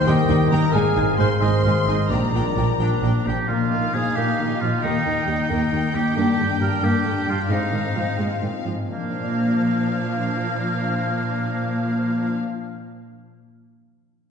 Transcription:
Already playing: harp D#3 A#4
0.06 double bass section D#2, cello section D#3, trombone section D#3 G3, viola section A#3 D#4, french horn section A#3 A#4, trumpet G4, harp G4, oboe D#5, violin section G5
0.28 double bass section D#2, cello section D#3, viola section A#3 D#4, harp D#4, violin section G5
0.51 double bass section D#2, cello section D#3, viola section A#3 D#4, harp G4, trumpet A#4, violin section G5 A#5
0.73 double bass section G#1, cello section G#2, harp G#2, trombone section D#3 G#3, viola section G#3 D#4, french horn section C4 G#4, trumpet G#4, oboe F5, violin section G#5
0.95 double bass section G#1, cello section G#2, viola section G#3 D#4, harp D#4, violin section G#5
1.18 double bass section G#1, cello section G#2, viola section G#3 D#4, harp G#4, trumpet C5, violin section G#5 C6
1.41 double bass section G#1, cello section G#2, trombone section D#3 G#3, viola section G#3 D#4, french horn section C4 G#4, harp D#4, trumpet C5, oboe D#5, violin section G#5 C6
1.64 double bass section G#1, cello section G#2, viola section G#3 D#4, harp G#3, oboe F5, violin section G#5
1.87 double bass section G#1, cello section G#2, viola section G#3 D#4, harp D#4, oboe D#5, violin section G#5
2.09 double bass section A#1, cello section A#2, harp A#2, trombone section F3 G3, viola section F3 D4, french horn section D4 A#4, trumpet A#4, oboe D5, violin section G5 A#5
2.33 double bass section A#1, cello section A#2, viola section F3 D4, harp D4, violin section G5
2.56 double bass section A#1, cello section A#2, viola section F3 D4, harp G4, violin section G5
2.79 double bass section A#1, cello section A#2, viola section F3 D4, oboe D4, harp D4, violin section G5
3.02 double bass section A#1, cello section A#2, viola section F3 D4, harp F3, violin section G5
3.24 double bass section A#1, cello section A#2, viola section F3 D4, harp D4, oboe G4
3.29 violin section G5
3.48 cello section A#2, harp A#2, viola section A#3, violin section D#4 F5, oboe F4
3.70 cello section A#2, viola section D#3, harp D#4
3.94 cello section A#2, viola section F3, harp A#3, oboe G#4
4.16 cello section A#2, viola section A#3, harp F4, oboe G4
4.39 cello section A#2, viola section D#3, harp D#4
4.61 cello section A#2, viola section F3, harp A#3, oboe F4
4.83 cello section D#2, harp D#3, viola section A#3, oboe D#4, violin section G5
5.06 cello section D#2, viola section D#3, harp G4
5.27 cello section D#2, viola section G3, harp D#4
5.49 cello section D#2, viola section A#3, oboe D#4, harp A#4
5.71 cello section D#2, viola section D#3, harp G4
5.93 cello section D#2, viola section G3, harp D#4, oboe G4
6.15 cello section G2, harp G2, viola section A#3, violin section D4, oboe G4
6.38 cello section G2, viola section D3, harp D4
6.60 cello section G2, viola section G3, harp A#3, oboe A#4
6.82 cello section G2, viola section A#3, harp G4, oboe G4
7.05 cello section G2, viola section D3, harp D4
7.27 cello section G2, viola section G3, harp A#3, oboe F4
7.49 cello section G#2, harp G#2, viola section G#3, violin section C4 F5, oboe D#4
7.72 cello section G#2, viola section D#3, harp C4
7.95 cello section G#2, viola section F3, harp G#3
8.18 cello section G#2, viola section G#3, harp F4
8.41 cello section G#2, viola section D#3, harp C4
8.64 cello section G#2, viola section F3, harp G#3
8.87 cello section A#2, harp A#2, viola section F3, oboe A#3, violin section D4 F5
8.96 harp F3
9.03 harp A#3
9.10 harp D4
9.17 harp F4
9.24 harp D5

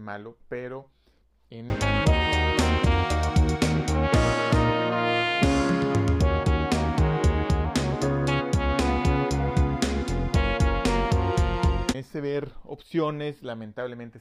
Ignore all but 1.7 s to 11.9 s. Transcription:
Already playing: grand piano G#2 C4 D#4 G#4 D#5, analog synth pad D#3 G#3 C4
1.81 analog synth bass G#1, french horn C#4, closed hi-hat
2.06 analog synth bass D#2, grand piano D#3 A#3 D#4 F#4 D#5, analog synth pad A#3 F#4, french horn D#4, kick, closed hi-hat, cowbell
2.32 analog synth bass D#2, closed hi-hat, cowbell
2.57 analog synth bass D#2, french horn C4, snare, closed hi-hat, tambourine, cowbell
2.84 analog synth bass F2, french horn A#3, kick, closed hi-hat, cowbell
3.10 analog synth bass D#2, closed hi-hat, cowbell
3.23 closed hi-hat
3.36 analog synth bass D#2, kick, closed hi-hat
3.49 closed hi-hat
3.62 analog synth bass D#2, snare, closed hi-hat, tambourine, cowbell
3.88 analog synth bass D#2, french horn C#4, closed hi-hat
4.12 analog synth bass A#1, grand piano A#2 A#3 D#4 F4 D#5, analog synth pad F3 D#4, analog polysynth D#4 F4 A#4, kick, snare, crash
4.51 analog synth bass A#1, grand piano A#2 A#3 D#4 F4 D#5, analog polysynth D#4 F4 A#4, french horn D#4, kick, snare
4.92 french horn F4
5.17 analog synth pad C#3 G#3 F4
5.42 analog synth bass C#2, grand piano C#3 G#3 C#4 F4 C#5, kick, snare, crash
5.69 high tom
5.82 mid tom
5.95 mid tom
6.08 floor tom
6.19 analog synth bass D#2, grand piano D#3 A#3 D#4 F#4 C#5, analog synth pad D#3 C#4 F#4, french horn C#4, kick, closed hi-hat
6.46 analog synth bass D#2, french horn C#4, kick, closed hi-hat
6.72 analog synth bass D#2, french horn A#3, analog polysynth D#4 F#4 A#4, snare, closed hi-hat
6.98 analog synth bass D#3, french horn G#3, analog polysynth D#4 F#4 A#4, kick, closed hi-hat
7.24 analog synth bass D#2, kick, closed hi-hat
7.50 analog synth bass D#2, kick, closed hi-hat
7.65 french horn A#3
7.75 analog synth bass C#2, french horn G#3, snare, closed hi-hat
7.84 french horn F#3
7.92 french horn G#3
8.00 analog synth bass C#2, analog synth pad C#3 B3 F4, grand piano C#3 B3 F4 G#4 C#5, closed hi-hat
8.27 french horn C#4, closed hi-hat
8.53 analog synth bass C#2, french horn C#4, kick, closed hi-hat
8.79 analog synth bass C#2, french horn B3, analog polysynth C#4 F4 G#4, snare, closed hi-hat
9.05 analog synth bass C#3, analog polysynth C#4 F4 G#4, kick, closed hi-hat
9.31 analog synth bass C#2, french horn B3, closed hi-hat
9.57 analog synth bass C#2, kick, closed hi-hat
9.82 analog synth bass C#2, snare, closed hi-hat
10.08 analog synth bass F1, closed hi-hat
10.33 analog synth bass F#1, analog synth pad F3 A#4, grand piano A#3 F4 A#4 C#5, french horn C#4, kick, closed hi-hat
10.60 analog synth bass F#1, french horn C#4, kick, closed hi-hat
10.85 analog synth bass F#1, french horn A#3, analog polysynth A#3 F#4 A#4, snare, closed hi-hat
11.12 analog synth bass F#2, french horn F3, analog polysynth A#3 F#4 A#4, kick, closed hi-hat
11.37 analog synth bass F#1, kick, closed hi-hat
11.63 analog synth bass F#1, kick, closed hi-hat
11.89 analog synth bass F1, snare, closed hi-hat

